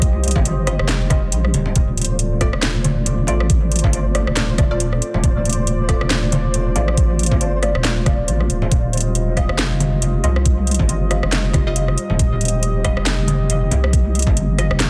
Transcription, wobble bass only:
Already playing: C2
0.36 G1
0.80 F1
1.32 A#1
1.54 D#1
1.76 D1
2.54 D#1
3.28 A1
3.84 G1
4.27 D#1
5.14 D1
5.24 D1
6.01 D#1
6.76 A1
7.32 G1
7.75 D#1
8.28 A1
8.50 D1
8.72 D#1
9.49 F1
10.24 C2
10.80 G1
11.23 F1
12.10 D#1
12.20 D#1
12.97 F1
13.71 C2
14.27 G1
14.71 F1

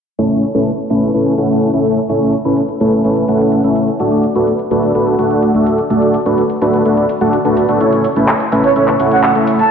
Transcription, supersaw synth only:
0.19 A3 C#4 E4 A4 C#5
0.54 A3 C#4 E4 A4 B4
0.90 A3 C#4 E4 A4 B4
1.14 A3 C#4 E4 A4 B4
1.38 A3 C#4 E4 A4 F#5
1.73 A3 C#4 E4 A4 E5
2.09 A3 C#4 E4 A4 C#5
2.45 A3 C#4 E4 A4 B4
2.81 A3 C#4 E4 A4 B4
3.04 A3 C#4 E4 A4 B4
3.28 A3 C#4 E4 A4 F#5
3.64 A3 C#4 E4 A4 E5
4.00 A3 D4 F#4 A4 D5
4.35 A3 D4 F#4 A4 B4
4.71 A3 D4 F#4 A4 B4
4.95 A3 D4 F#4 A4 B4
5.19 A3 D4 F#4 A4 F#5
5.54 A3 D4 F#4 A4 E5
5.90 A3 D4 F#4 A4 D5
6.26 A3 D4 F#4 A4 B4
6.62 A3 D4 F#4 A4 B4
6.85 A3 D4 F#4 A4 B4
7.21 A3 D4 F#4 A4 F#5
7.45 A3 D4 F#4 A4 B4
7.69 A3 D4 F#4 A4 B4
7.81 A3 C#4 E4 A4 C#5
8.16 A3 C#4 E4 A4 B4
8.52 A3 C#4 E4 A4 B4
8.76 A3 C#4 E4 A4 B4
9.00 A3 C#4 E4 A4 F#5
9.35 A3 C#4 E4 A4 E5

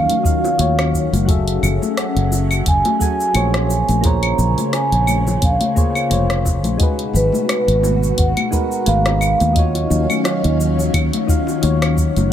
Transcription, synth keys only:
Already playing: D#3 D#4 F4 F#4 C#5
0.23 D#3 D#4 F4 F#4 F5
0.58 D#3 D#4 F4 F#4 C#5
1.25 F#3 F#4 G#4
1.29 A4 E5
2.99 F#3 F#4 G#4 A4 G#5
3.34 A#3 F4 G#4 C5 C#5
4.01 A#3 F4 G#4
4.05 C5 C#5
5.75 A#3 F4 G#4 C5 C#5
6.10 A#3 F4 G#4 C5 C#5
6.77 G#3 D#4 F#4
6.81 G#4 B4
8.51 G#3 D#4 F#4 A#4 B4
8.86 G#3 D#4 F#4 A#4 B4
9.53 D#3 D#4 F4
9.57 F#4 C#5
11.27 D#3 D#4 F4 F#4 F5
11.61 D#3 D#4 F4 F#4 C#5
12.29 F#3

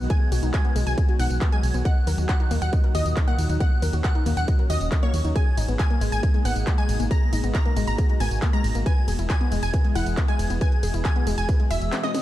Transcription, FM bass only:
0.32 B1
0.43 B1
0.76 B1
0.87 B1
1.20 B1
1.30 B1
1.63 B1
1.74 B1
2.07 D#2
2.18 D#2
2.51 D#2
2.62 D#2
2.95 D#2
3.06 D#2
3.38 D#2
3.49 D#2
3.82 D#2
3.93 D#2
4.26 D#2
4.37 D#2
4.70 D#2
4.81 D#1
5.14 D#2
5.25 D#2
5.58 G#1
5.68 G#1
6.01 G#1
6.12 G#1
6.45 G#1
6.56 G#1
6.89 G#1
7.00 G#1
7.33 G#1
7.44 G#1
7.77 G#1
7.87 G#1
8.20 G#1
8.31 G#1
8.64 G#1
8.75 G#1
9.08 E1
9.19 E1
9.52 E1
9.63 E1
9.96 E1
10.07 E1
10.39 E1
10.50 E1
10.83 E1
10.94 E1
11.27 E1
11.38 E1
11.71 E1
11.82 E1

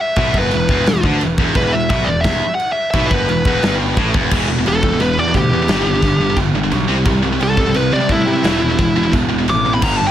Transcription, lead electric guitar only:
0.01 E5
0.19 E5
0.38 B4
1.56 B4
1.72 E5
1.90 E5
2.04 D5
2.21 E5
2.55 F#5
2.72 E5
2.91 E5
3.07 B4
4.68 A4
5.01 B4
5.19 D5
5.35 G4
7.43 A4
7.75 B4
7.94 D5
8.12 E4
9.50 D6
9.74 B5
9.84 A#5
9.96 A5
10.07 G5

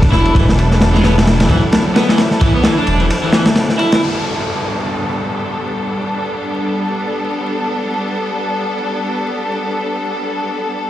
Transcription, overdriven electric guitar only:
0.12 E4
0.35 E3
0.94 G#3
1.04 B3
1.50 E3
1.96 B3
2.09 E3
2.42 E3
2.55 B3
2.64 E3
2.77 D4
3.00 E3
3.23 E3
3.33 E3
3.79 E4

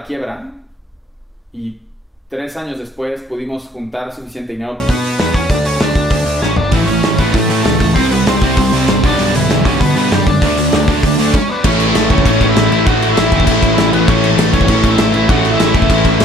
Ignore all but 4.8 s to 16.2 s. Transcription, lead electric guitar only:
4.89 B3 B4
5.19 B3 B4
5.34 C#4 C#5
5.50 D4 D5
5.66 C#4 C#5
5.82 D4 D5
6.42 C#4 C#5
6.57 D4 D5
6.73 E3 E4
6.86 C#4 C#5
7.19 B3 B4
7.34 A3 A4
7.63 A3 A4
7.94 C4 C5
8.11 B3 B4
8.28 C4 C5
8.90 C4 C5
9.05 D4 D5
9.34 E3 E4
9.65 C#4 C#5
9.80 B3 B4
9.96 B3 B4
10.12 G3 G4
10.27 D4 D5
11.33 C#4 C#5
11.49 B3 D4 B4 D5
11.65 C#4 C#5
11.88 A3 A4
12.10 C#4 C#5
12.26 C#4 C#5
12.49 E4 E5
12.71 E4 E5
12.86 F#4 F#5
13.09 E4 E5
13.18 E4 E5
13.93 B3 B4
14.07 C#4 C#5
14.31 A3 A4
14.53 C#4 C#5
14.69 C#4 C#5
14.90 E4 E5
15.14 E4 E5
15.29 F#4 F#5
15.52 E4 E5
15.61 E4 E5

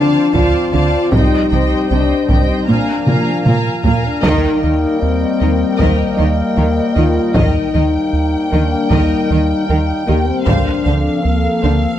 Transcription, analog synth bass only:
Already playing: D3
0.34 D2
0.75 D2
1.13 C2
1.52 C2
1.91 C2
2.29 C2
2.68 A#3
3.08 A#3
3.46 A#2
3.86 A#2
4.25 D#2
4.64 D#2
5.02 D#2
5.41 D#2
5.80 D#2
6.19 D#2
6.57 D#2
6.96 D#2
7.35 D#2
7.74 D#2
8.13 D#2
8.52 D#2
8.90 D#2
9.31 D#2
9.69 D#2
10.09 D#2
10.46 D2
10.86 D2
11.25 D2
11.64 D2

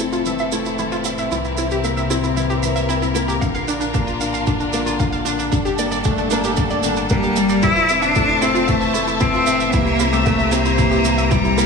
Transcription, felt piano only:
Already playing: A3
0.00 C4
0.26 E3
0.52 A3
0.79 E3
1.05 C4
1.31 E3
1.58 C4
1.84 A#3
2.11 C4
2.37 E3
2.63 E3
2.90 C4
3.16 A#3
3.43 D3
3.68 D4
3.95 A#3
4.21 D4
4.48 D3
4.74 A#3
5.00 D3
5.27 D4
5.52 D3
5.79 A#3
6.06 A3
6.32 A#3
6.58 D3
6.85 D3
7.11 A#3
7.37 G3
7.64 E3
7.90 C4
8.16 A3
8.43 C4
8.69 E3
8.95 A3
9.21 E3
9.47 C4
9.74 E3
10.00 C4
10.26 A#3
10.53 C4
10.79 E3
11.05 E3
11.31 C4
11.58 A#3

